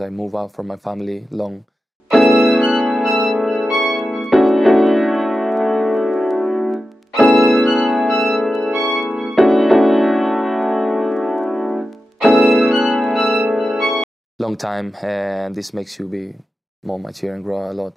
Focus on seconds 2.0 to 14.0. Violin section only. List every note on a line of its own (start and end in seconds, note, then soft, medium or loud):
2.12 2.59 E6 loud
2.63 2.73 F#6 medium
3.06 3.23 E6 medium
3.71 3.88 C#6 medium
7.16 7.64 E6 loud
7.67 7.78 F#6 medium
8.11 8.28 E6 medium
8.74 8.92 C#6 medium
12.22 12.70 E6 loud
12.73 12.84 F#6 medium
13.16 13.34 E6 medium
13.81 13.98 C#6 medium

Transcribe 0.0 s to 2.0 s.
I move out from my family long,